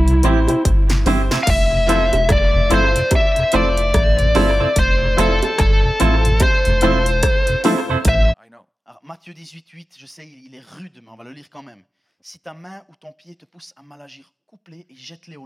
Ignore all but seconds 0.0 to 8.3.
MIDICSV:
0, 0, Header, 1, 7, 480
1, 0, Start_track
1, 0, Key_signature, -1, "major"
1, 0, Tempo, 823045
1, 858, Time_signature, 4, 2, 24, 8
1, 4865, End_track
2, 0, Start_track
2, 0, Title_t, "Lead electric guitar"
2, 0, Program_c, 0, 29
2, 0, Note_on_c, 0, 64, 64
2, 361, Note_off_c, 0, 64, 0
2, 835, Note_on_c, 0, 77, 75
2, 863, Note_off_c, 0, 77, 0
2, 875, Note_on_c, 0, 76, 103
2, 1353, Note_off_c, 0, 76, 0
2, 1355, Note_on_c, 0, 74, 104
2, 1570, Note_off_c, 0, 74, 0
2, 1599, Note_on_c, 0, 72, 73
2, 1812, Note_off_c, 0, 72, 0
2, 1841, Note_on_c, 0, 76, 110
2, 2072, Note_off_c, 0, 76, 0
2, 2075, Note_on_c, 0, 74, 104
2, 2794, Note_on_c, 0, 72, 98
2, 2808, Note_off_c, 0, 74, 0
2, 3032, Note_off_c, 0, 72, 0
2, 3035, Note_on_c, 0, 69, 93
2, 3261, Note_off_c, 0, 69, 0
2, 3268, Note_on_c, 0, 69, 85
2, 3745, Note_off_c, 0, 69, 0
2, 3747, Note_on_c, 0, 72, 90
2, 4439, Note_off_c, 0, 72, 0
2, 4717, Note_on_c, 0, 76, 107
2, 4865, Note_off_c, 0, 76, 0
2, 4865, End_track
3, 0, Start_track
3, 0, Title_t, "Upright piano"
3, 0, Program_c, 1, 0
3, 136, Note_on_c, 1, 60, 87
3, 139, Note_on_c, 1, 64, 78
3, 141, Note_on_c, 1, 67, 74
3, 143, Note_on_c, 1, 72, 100
3, 274, Note_off_c, 1, 60, 0
3, 276, Note_off_c, 1, 64, 0
3, 278, Note_off_c, 1, 67, 0
3, 279, Note_off_c, 1, 72, 0
3, 282, Note_on_c, 1, 60, 59
3, 284, Note_on_c, 1, 64, 65
3, 287, Note_on_c, 1, 67, 55
3, 288, Note_on_c, 1, 72, 73
3, 386, Note_off_c, 1, 60, 0
3, 387, Note_off_c, 1, 64, 0
3, 388, Note_off_c, 1, 67, 0
3, 389, Note_off_c, 1, 72, 0
3, 618, Note_on_c, 1, 60, 79
3, 620, Note_on_c, 1, 64, 77
3, 622, Note_on_c, 1, 67, 72
3, 624, Note_on_c, 1, 72, 93
3, 767, Note_off_c, 1, 60, 0
3, 769, Note_off_c, 1, 64, 0
3, 770, Note_off_c, 1, 67, 0
3, 771, Note_off_c, 1, 72, 0
3, 1096, Note_on_c, 1, 64, 91
3, 1097, Note_on_c, 1, 65, 78
3, 1098, Note_on_c, 1, 69, 81
3, 1103, Note_on_c, 1, 72, 99
3, 1247, Note_off_c, 1, 64, 0
3, 1247, Note_off_c, 1, 65, 0
3, 1248, Note_off_c, 1, 69, 0
3, 1250, Note_off_c, 1, 72, 0
3, 1573, Note_on_c, 1, 64, 99
3, 1577, Note_on_c, 1, 65, 77
3, 1578, Note_on_c, 1, 69, 85
3, 1580, Note_on_c, 1, 72, 102
3, 1725, Note_off_c, 1, 64, 0
3, 1727, Note_off_c, 1, 65, 0
3, 1728, Note_off_c, 1, 69, 0
3, 1729, Note_off_c, 1, 72, 0
3, 2056, Note_on_c, 1, 64, 81
3, 2058, Note_on_c, 1, 65, 80
3, 2061, Note_on_c, 1, 69, 83
3, 2062, Note_on_c, 1, 72, 98
3, 2206, Note_off_c, 1, 64, 0
3, 2207, Note_off_c, 1, 65, 0
3, 2209, Note_off_c, 1, 69, 0
3, 2209, Note_off_c, 1, 72, 0
3, 2536, Note_on_c, 1, 64, 83
3, 2538, Note_on_c, 1, 65, 75
3, 2540, Note_on_c, 1, 69, 69
3, 2541, Note_on_c, 1, 72, 94
3, 2673, Note_off_c, 1, 69, 0
3, 2673, Note_off_c, 1, 72, 0
3, 2681, Note_on_c, 1, 72, 28
3, 2682, Note_on_c, 1, 69, 27
3, 2686, Note_off_c, 1, 64, 0
3, 2687, Note_off_c, 1, 65, 0
3, 2720, Note_off_c, 1, 72, 0
3, 2721, Note_off_c, 1, 69, 0
3, 3014, Note_on_c, 1, 64, 87
3, 3017, Note_on_c, 1, 65, 79
3, 3018, Note_on_c, 1, 69, 82
3, 3022, Note_on_c, 1, 72, 105
3, 3165, Note_off_c, 1, 64, 0
3, 3167, Note_off_c, 1, 65, 0
3, 3167, Note_off_c, 1, 69, 0
3, 3169, Note_off_c, 1, 72, 0
3, 3497, Note_on_c, 1, 64, 89
3, 3498, Note_on_c, 1, 65, 86
3, 3499, Note_on_c, 1, 69, 79
3, 3502, Note_on_c, 1, 72, 92
3, 3647, Note_off_c, 1, 64, 0
3, 3647, Note_off_c, 1, 65, 0
3, 3648, Note_off_c, 1, 69, 0
3, 3650, Note_off_c, 1, 72, 0
3, 3976, Note_on_c, 1, 64, 86
3, 3978, Note_on_c, 1, 65, 91
3, 3981, Note_on_c, 1, 69, 86
3, 3983, Note_on_c, 1, 72, 108
3, 4126, Note_off_c, 1, 64, 0
3, 4127, Note_off_c, 1, 65, 0
3, 4129, Note_off_c, 1, 69, 0
3, 4130, Note_off_c, 1, 72, 0
3, 4453, Note_on_c, 1, 64, 76
3, 4455, Note_on_c, 1, 65, 77
3, 4459, Note_on_c, 1, 69, 73
3, 4460, Note_on_c, 1, 72, 95
3, 4591, Note_off_c, 1, 69, 0
3, 4592, Note_off_c, 1, 72, 0
3, 4600, Note_on_c, 1, 69, 25
3, 4601, Note_on_c, 1, 72, 27
3, 4605, Note_off_c, 1, 64, 0
3, 4606, Note_off_c, 1, 65, 0
3, 4639, Note_off_c, 1, 69, 0
3, 4640, Note_off_c, 1, 72, 0
3, 4865, End_track
4, 0, Start_track
4, 0, Title_t, "Clean electric guitar"
4, 0, Program_c, 2, 27
4, 144, Note_on_c, 2, 60, 78
4, 146, Note_on_c, 2, 64, 89
4, 148, Note_on_c, 2, 67, 95
4, 150, Note_on_c, 2, 72, 92
4, 225, Note_off_c, 2, 60, 0
4, 226, Note_off_c, 2, 64, 0
4, 227, Note_off_c, 2, 67, 0
4, 228, Note_off_c, 2, 72, 0
4, 626, Note_on_c, 2, 60, 86
4, 626, Note_on_c, 2, 64, 84
4, 629, Note_on_c, 2, 67, 104
4, 632, Note_on_c, 2, 72, 93
4, 705, Note_off_c, 2, 60, 0
4, 705, Note_off_c, 2, 64, 0
4, 707, Note_off_c, 2, 67, 0
4, 708, Note_off_c, 2, 72, 0
4, 768, Note_on_c, 2, 72, 59
4, 770, Note_on_c, 2, 67, 61
4, 772, Note_on_c, 2, 64, 61
4, 774, Note_on_c, 2, 60, 49
4, 809, Note_off_c, 2, 72, 0
4, 810, Note_off_c, 2, 67, 0
4, 811, Note_off_c, 2, 64, 0
4, 812, Note_off_c, 2, 60, 0
4, 1102, Note_on_c, 2, 60, 75
4, 1105, Note_on_c, 2, 64, 78
4, 1107, Note_on_c, 2, 69, 81
4, 1109, Note_on_c, 2, 72, 72
4, 1184, Note_off_c, 2, 60, 0
4, 1185, Note_off_c, 2, 64, 0
4, 1186, Note_off_c, 2, 69, 0
4, 1187, Note_off_c, 2, 72, 0
4, 1581, Note_on_c, 2, 60, 70
4, 1584, Note_on_c, 2, 64, 87
4, 1585, Note_on_c, 2, 69, 84
4, 1585, Note_on_c, 2, 72, 87
4, 1663, Note_off_c, 2, 60, 0
4, 1664, Note_off_c, 2, 64, 0
4, 1665, Note_off_c, 2, 69, 0
4, 1665, Note_off_c, 2, 72, 0
4, 2062, Note_on_c, 2, 60, 81
4, 2063, Note_on_c, 2, 64, 83
4, 2066, Note_on_c, 2, 69, 94
4, 2067, Note_on_c, 2, 72, 92
4, 2143, Note_off_c, 2, 60, 0
4, 2144, Note_off_c, 2, 64, 0
4, 2145, Note_off_c, 2, 69, 0
4, 2146, Note_off_c, 2, 72, 0
4, 2537, Note_on_c, 2, 60, 82
4, 2540, Note_on_c, 2, 64, 90
4, 2540, Note_on_c, 2, 69, 92
4, 2543, Note_on_c, 2, 72, 97
4, 2621, Note_off_c, 2, 60, 0
4, 2622, Note_off_c, 2, 64, 0
4, 2622, Note_off_c, 2, 69, 0
4, 2624, Note_off_c, 2, 72, 0
4, 2683, Note_on_c, 2, 72, 61
4, 2685, Note_on_c, 2, 69, 59
4, 2687, Note_on_c, 2, 60, 43
4, 2687, Note_on_c, 2, 64, 57
4, 2726, Note_off_c, 2, 72, 0
4, 2727, Note_off_c, 2, 69, 0
4, 2728, Note_off_c, 2, 60, 0
4, 2728, Note_off_c, 2, 64, 0
4, 3019, Note_on_c, 2, 60, 69
4, 3023, Note_on_c, 2, 64, 79
4, 3024, Note_on_c, 2, 69, 82
4, 3026, Note_on_c, 2, 72, 90
4, 3102, Note_off_c, 2, 60, 0
4, 3104, Note_off_c, 2, 64, 0
4, 3104, Note_off_c, 2, 69, 0
4, 3105, Note_off_c, 2, 72, 0
4, 3501, Note_on_c, 2, 60, 73
4, 3505, Note_on_c, 2, 64, 82
4, 3508, Note_on_c, 2, 69, 81
4, 3508, Note_on_c, 2, 72, 88
4, 3583, Note_off_c, 2, 60, 0
4, 3584, Note_off_c, 2, 64, 0
4, 3586, Note_off_c, 2, 69, 0
4, 3586, Note_off_c, 2, 72, 0
4, 3984, Note_on_c, 2, 60, 95
4, 3989, Note_on_c, 2, 64, 95
4, 3989, Note_on_c, 2, 69, 90
4, 3990, Note_on_c, 2, 72, 94
4, 4064, Note_off_c, 2, 60, 0
4, 4066, Note_off_c, 2, 64, 0
4, 4067, Note_off_c, 2, 69, 0
4, 4067, Note_off_c, 2, 72, 0
4, 4462, Note_on_c, 2, 60, 93
4, 4464, Note_on_c, 2, 64, 98
4, 4467, Note_on_c, 2, 69, 100
4, 4467, Note_on_c, 2, 72, 109
4, 4543, Note_off_c, 2, 60, 0
4, 4544, Note_off_c, 2, 64, 0
4, 4545, Note_off_c, 2, 69, 0
4, 4546, Note_off_c, 2, 72, 0
4, 4608, Note_on_c, 2, 72, 70
4, 4611, Note_on_c, 2, 69, 67
4, 4612, Note_on_c, 2, 64, 63
4, 4613, Note_on_c, 2, 60, 59
4, 4648, Note_off_c, 2, 72, 0
4, 4650, Note_off_c, 2, 64, 0
4, 4650, Note_off_c, 2, 69, 0
4, 4651, Note_off_c, 2, 60, 0
4, 4865, End_track
5, 0, Start_track
5, 0, Title_t, "Tonewheel organ"
5, 0, Program_c, 3, 16
5, 47, Note_on_c, 3, 48, 54
5, 87, Note_off_c, 3, 48, 0
5, 139, Note_on_c, 3, 52, 75
5, 142, Note_on_c, 3, 55, 69
5, 144, Note_on_c, 3, 60, 73
5, 202, Note_off_c, 3, 52, 0
5, 203, Note_off_c, 3, 55, 0
5, 204, Note_off_c, 3, 60, 0
5, 285, Note_on_c, 3, 48, 60
5, 326, Note_off_c, 3, 48, 0
5, 528, Note_on_c, 3, 48, 54
5, 567, Note_off_c, 3, 48, 0
5, 621, Note_on_c, 3, 52, 67
5, 622, Note_on_c, 3, 55, 64
5, 625, Note_on_c, 3, 60, 76
5, 682, Note_off_c, 3, 52, 0
5, 683, Note_off_c, 3, 55, 0
5, 685, Note_off_c, 3, 60, 0
5, 764, Note_on_c, 3, 48, 56
5, 805, Note_off_c, 3, 48, 0
5, 1005, Note_on_c, 3, 41, 58
5, 1006, Note_on_c, 3, 48, 53
5, 1046, Note_off_c, 3, 41, 0
5, 1046, Note_off_c, 3, 48, 0
5, 1098, Note_on_c, 3, 53, 74
5, 1099, Note_on_c, 3, 57, 68
5, 1100, Note_on_c, 3, 64, 74
5, 1161, Note_off_c, 3, 53, 0
5, 1162, Note_off_c, 3, 57, 0
5, 1162, Note_off_c, 3, 64, 0
5, 1481, Note_on_c, 3, 41, 57
5, 1482, Note_on_c, 3, 48, 46
5, 1523, Note_off_c, 3, 41, 0
5, 1524, Note_off_c, 3, 48, 0
5, 1580, Note_on_c, 3, 53, 80
5, 1581, Note_on_c, 3, 57, 71
5, 1583, Note_on_c, 3, 64, 84
5, 1642, Note_off_c, 3, 53, 0
5, 1643, Note_off_c, 3, 57, 0
5, 1643, Note_off_c, 3, 64, 0
5, 1725, Note_on_c, 3, 48, 55
5, 1726, Note_on_c, 3, 41, 58
5, 1766, Note_off_c, 3, 41, 0
5, 1766, Note_off_c, 3, 48, 0
5, 1965, Note_on_c, 3, 48, 56
5, 1966, Note_on_c, 3, 41, 58
5, 2005, Note_off_c, 3, 48, 0
5, 2006, Note_off_c, 3, 41, 0
5, 2061, Note_on_c, 3, 53, 68
5, 2063, Note_on_c, 3, 57, 68
5, 2065, Note_on_c, 3, 64, 78
5, 2123, Note_off_c, 3, 53, 0
5, 2123, Note_off_c, 3, 57, 0
5, 2124, Note_off_c, 3, 64, 0
5, 2446, Note_on_c, 3, 41, 57
5, 2447, Note_on_c, 3, 48, 51
5, 2486, Note_off_c, 3, 41, 0
5, 2487, Note_off_c, 3, 48, 0
5, 2538, Note_on_c, 3, 53, 75
5, 2539, Note_on_c, 3, 57, 61
5, 2541, Note_on_c, 3, 64, 85
5, 2601, Note_off_c, 3, 53, 0
5, 2602, Note_off_c, 3, 57, 0
5, 2603, Note_off_c, 3, 64, 0
5, 2685, Note_on_c, 3, 48, 54
5, 2688, Note_on_c, 3, 41, 60
5, 2726, Note_off_c, 3, 48, 0
5, 2727, Note_off_c, 3, 41, 0
5, 2927, Note_on_c, 3, 41, 52
5, 2928, Note_on_c, 3, 48, 52
5, 2967, Note_off_c, 3, 41, 0
5, 2967, Note_off_c, 3, 48, 0
5, 3018, Note_on_c, 3, 53, 75
5, 3020, Note_on_c, 3, 57, 67
5, 3022, Note_on_c, 3, 64, 78
5, 3081, Note_off_c, 3, 53, 0
5, 3082, Note_off_c, 3, 57, 0
5, 3083, Note_off_c, 3, 64, 0
5, 3405, Note_on_c, 3, 48, 49
5, 3406, Note_on_c, 3, 41, 59
5, 3445, Note_off_c, 3, 48, 0
5, 3446, Note_off_c, 3, 41, 0
5, 3501, Note_on_c, 3, 53, 74
5, 3504, Note_on_c, 3, 57, 65
5, 3505, Note_on_c, 3, 64, 84
5, 3562, Note_off_c, 3, 53, 0
5, 3564, Note_off_c, 3, 57, 0
5, 3565, Note_off_c, 3, 64, 0
5, 3651, Note_on_c, 3, 41, 63
5, 3651, Note_on_c, 3, 48, 55
5, 3688, Note_off_c, 3, 48, 0
5, 3689, Note_off_c, 3, 41, 0
5, 3888, Note_on_c, 3, 41, 60
5, 3889, Note_on_c, 3, 48, 61
5, 3927, Note_off_c, 3, 41, 0
5, 3928, Note_off_c, 3, 48, 0
5, 3980, Note_on_c, 3, 53, 80
5, 3982, Note_on_c, 3, 57, 68
5, 3985, Note_on_c, 3, 64, 79
5, 4042, Note_off_c, 3, 53, 0
5, 4043, Note_off_c, 3, 57, 0
5, 4044, Note_off_c, 3, 64, 0
5, 4369, Note_on_c, 3, 41, 58
5, 4371, Note_on_c, 3, 48, 53
5, 4407, Note_off_c, 3, 41, 0
5, 4408, Note_off_c, 3, 48, 0
5, 4459, Note_on_c, 3, 53, 73
5, 4461, Note_on_c, 3, 57, 68
5, 4462, Note_on_c, 3, 64, 89
5, 4521, Note_off_c, 3, 53, 0
5, 4522, Note_off_c, 3, 57, 0
5, 4523, Note_off_c, 3, 64, 0
5, 4605, Note_on_c, 3, 41, 62
5, 4605, Note_on_c, 3, 48, 62
5, 4645, Note_off_c, 3, 41, 0
5, 4645, Note_off_c, 3, 48, 0
5, 4845, Note_on_c, 3, 52, 51
5, 4846, Note_on_c, 3, 45, 59
5, 4865, Note_off_c, 3, 45, 0
5, 4865, Note_off_c, 3, 52, 0
5, 4865, End_track
6, 0, Start_track
6, 0, Title_t, "Sub bass"
6, 0, Program_c, 4, 38
6, 0, Note_on_c, 4, 36, 100
6, 128, Note_off_c, 4, 36, 0
6, 139, Note_on_c, 4, 33, 93
6, 277, Note_off_c, 4, 33, 0
6, 383, Note_on_c, 4, 31, 96
6, 611, Note_off_c, 4, 31, 0
6, 615, Note_on_c, 4, 31, 87
6, 755, Note_off_c, 4, 31, 0
6, 860, Note_on_c, 4, 29, 100
6, 1228, Note_off_c, 4, 29, 0
6, 1244, Note_on_c, 4, 28, 89
6, 1335, Note_off_c, 4, 28, 0
6, 1345, Note_on_c, 4, 29, 96
6, 1480, Note_off_c, 4, 29, 0
6, 1484, Note_on_c, 4, 29, 89
6, 1576, Note_off_c, 4, 29, 0
6, 1583, Note_on_c, 4, 31, 94
6, 1719, Note_off_c, 4, 31, 0
6, 2065, Note_on_c, 4, 29, 87
6, 2292, Note_off_c, 4, 29, 0
6, 2300, Note_on_c, 4, 33, 85
6, 2530, Note_off_c, 4, 33, 0
6, 2544, Note_on_c, 4, 31, 89
6, 2679, Note_off_c, 4, 31, 0
6, 2779, Note_on_c, 4, 29, 114
6, 3009, Note_off_c, 4, 29, 0
6, 3021, Note_on_c, 4, 29, 99
6, 3158, Note_off_c, 4, 29, 0
6, 3265, Note_on_c, 4, 31, 90
6, 3400, Note_off_c, 4, 31, 0
6, 3506, Note_on_c, 4, 33, 91
6, 3733, Note_off_c, 4, 33, 0
6, 3889, Note_on_c, 4, 29, 94
6, 3978, Note_off_c, 4, 29, 0
6, 3981, Note_on_c, 4, 28, 106
6, 4210, Note_off_c, 4, 28, 0
6, 4697, Note_on_c, 4, 33, 117
6, 4865, Note_off_c, 4, 33, 0
6, 4865, End_track
7, 0, Start_track
7, 0, Title_t, "Drums"
7, 44, Note_on_c, 9, 42, 55
7, 103, Note_off_c, 9, 42, 0
7, 135, Note_on_c, 9, 42, 72
7, 193, Note_off_c, 9, 42, 0
7, 277, Note_on_c, 9, 60, 66
7, 283, Note_on_c, 9, 42, 58
7, 336, Note_off_c, 9, 60, 0
7, 341, Note_off_c, 9, 42, 0
7, 380, Note_on_c, 9, 36, 111
7, 380, Note_on_c, 9, 42, 99
7, 439, Note_off_c, 9, 36, 0
7, 439, Note_off_c, 9, 42, 0
7, 522, Note_on_c, 9, 42, 51
7, 524, Note_on_c, 9, 38, 59
7, 581, Note_off_c, 9, 42, 0
7, 583, Note_off_c, 9, 38, 0
7, 618, Note_on_c, 9, 46, 73
7, 620, Note_on_c, 9, 60, 68
7, 620, Note_on_c, 9, 61, 72
7, 677, Note_off_c, 9, 46, 0
7, 679, Note_off_c, 9, 60, 0
7, 679, Note_off_c, 9, 61, 0
7, 765, Note_on_c, 9, 38, 80
7, 823, Note_off_c, 9, 38, 0
7, 858, Note_on_c, 9, 36, 101
7, 858, Note_on_c, 9, 42, 98
7, 858, Note_on_c, 9, 49, 93
7, 916, Note_off_c, 9, 36, 0
7, 916, Note_off_c, 9, 42, 0
7, 917, Note_off_c, 9, 49, 0
7, 1097, Note_on_c, 9, 60, 48
7, 1103, Note_on_c, 9, 42, 77
7, 1155, Note_off_c, 9, 60, 0
7, 1162, Note_off_c, 9, 42, 0
7, 1241, Note_on_c, 9, 42, 47
7, 1242, Note_on_c, 9, 60, 67
7, 1300, Note_off_c, 9, 42, 0
7, 1300, Note_off_c, 9, 60, 0
7, 1334, Note_on_c, 9, 37, 103
7, 1336, Note_on_c, 9, 42, 91
7, 1342, Note_on_c, 9, 36, 112
7, 1393, Note_off_c, 9, 37, 0
7, 1394, Note_off_c, 9, 42, 0
7, 1401, Note_off_c, 9, 36, 0
7, 1578, Note_on_c, 9, 42, 72
7, 1636, Note_off_c, 9, 42, 0
7, 1725, Note_on_c, 9, 42, 62
7, 1783, Note_off_c, 9, 42, 0
7, 1813, Note_on_c, 9, 42, 86
7, 1816, Note_on_c, 9, 36, 118
7, 1819, Note_on_c, 9, 60, 65
7, 1871, Note_off_c, 9, 42, 0
7, 1874, Note_off_c, 9, 36, 0
7, 1878, Note_off_c, 9, 60, 0
7, 1961, Note_on_c, 9, 42, 53
7, 2019, Note_off_c, 9, 42, 0
7, 2051, Note_on_c, 9, 42, 72
7, 2110, Note_off_c, 9, 42, 0
7, 2201, Note_on_c, 9, 42, 60
7, 2260, Note_off_c, 9, 42, 0
7, 2298, Note_on_c, 9, 42, 90
7, 2299, Note_on_c, 9, 36, 118
7, 2300, Note_on_c, 9, 37, 121
7, 2357, Note_off_c, 9, 42, 0
7, 2358, Note_off_c, 9, 36, 0
7, 2359, Note_off_c, 9, 37, 0
7, 2441, Note_on_c, 9, 42, 53
7, 2500, Note_off_c, 9, 42, 0
7, 2537, Note_on_c, 9, 46, 69
7, 2544, Note_on_c, 9, 60, 72
7, 2544, Note_on_c, 9, 61, 67
7, 2595, Note_off_c, 9, 46, 0
7, 2602, Note_off_c, 9, 60, 0
7, 2602, Note_off_c, 9, 61, 0
7, 2776, Note_on_c, 9, 42, 98
7, 2778, Note_on_c, 9, 36, 96
7, 2835, Note_off_c, 9, 42, 0
7, 2836, Note_off_c, 9, 36, 0
7, 3021, Note_on_c, 9, 60, 49
7, 3024, Note_on_c, 9, 42, 75
7, 3079, Note_off_c, 9, 60, 0
7, 3082, Note_off_c, 9, 42, 0
7, 3164, Note_on_c, 9, 42, 45
7, 3165, Note_on_c, 9, 60, 65
7, 3222, Note_off_c, 9, 42, 0
7, 3223, Note_off_c, 9, 60, 0
7, 3257, Note_on_c, 9, 37, 111
7, 3258, Note_on_c, 9, 42, 103
7, 3263, Note_on_c, 9, 36, 114
7, 3315, Note_off_c, 9, 37, 0
7, 3316, Note_off_c, 9, 42, 0
7, 3322, Note_off_c, 9, 36, 0
7, 3498, Note_on_c, 9, 42, 75
7, 3556, Note_off_c, 9, 42, 0
7, 3645, Note_on_c, 9, 42, 59
7, 3703, Note_off_c, 9, 42, 0
7, 3731, Note_on_c, 9, 42, 94
7, 3735, Note_on_c, 9, 36, 118
7, 3739, Note_on_c, 9, 60, 68
7, 3789, Note_off_c, 9, 42, 0
7, 3793, Note_off_c, 9, 36, 0
7, 3797, Note_off_c, 9, 60, 0
7, 3879, Note_on_c, 9, 42, 50
7, 3937, Note_off_c, 9, 42, 0
7, 3972, Note_on_c, 9, 42, 66
7, 4030, Note_off_c, 9, 42, 0
7, 4119, Note_on_c, 9, 42, 60
7, 4177, Note_off_c, 9, 42, 0
7, 4215, Note_on_c, 9, 42, 94
7, 4217, Note_on_c, 9, 37, 127
7, 4218, Note_on_c, 9, 36, 113
7, 4273, Note_off_c, 9, 42, 0
7, 4275, Note_off_c, 9, 37, 0
7, 4276, Note_off_c, 9, 36, 0
7, 4357, Note_on_c, 9, 42, 58
7, 4415, Note_off_c, 9, 42, 0
7, 4455, Note_on_c, 9, 46, 76
7, 4460, Note_on_c, 9, 60, 70
7, 4460, Note_on_c, 9, 61, 70
7, 4513, Note_off_c, 9, 46, 0
7, 4519, Note_off_c, 9, 60, 0
7, 4519, Note_off_c, 9, 61, 0
7, 4693, Note_on_c, 9, 42, 101
7, 4696, Note_on_c, 9, 36, 104
7, 4752, Note_off_c, 9, 42, 0
7, 4754, Note_off_c, 9, 36, 0
7, 4865, End_track
0, 0, End_of_file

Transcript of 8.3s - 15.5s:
I know. Alors, Matthieu 18, 8, je sais, il est rude, mais on va le lire quand même. Si ta main ou ton pied te pousse à mal agir, coupe-les et jette-les au